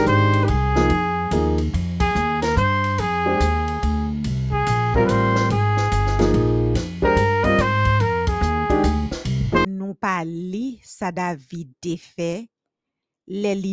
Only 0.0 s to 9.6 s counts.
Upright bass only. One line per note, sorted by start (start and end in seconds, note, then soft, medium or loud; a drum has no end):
0.06 0.47 G#1 medium
0.49 0.89 C2 medium
0.90 1.31 F2 medium
1.31 1.72 D#2 medium
1.73 2.14 F2 medium
2.15 2.56 D#2 medium
2.56 2.97 G2 medium
2.98 3.39 F2 medium
3.40 3.81 D#2 medium
3.82 4.23 D2 medium
4.25 4.65 C2 medium
4.67 5.07 A#1 medium
5.09 5.49 A1 medium
5.50 5.90 G#1 medium
5.92 6.32 G1 medium
6.34 6.74 A#1 medium
6.74 7.15 F2 medium
7.16 7.57 G2 medium
7.58 7.99 G#2 medium
8.00 8.41 F2 medium
8.41 8.67 D#2 medium
8.70 muted upright bass stroke soft
8.83 9.09 D2 medium
9.11 muted upright bass stroke soft
9.25 9.42 C2 medium
9.40 9.52 G#1 medium
9.53 9.65 F1 medium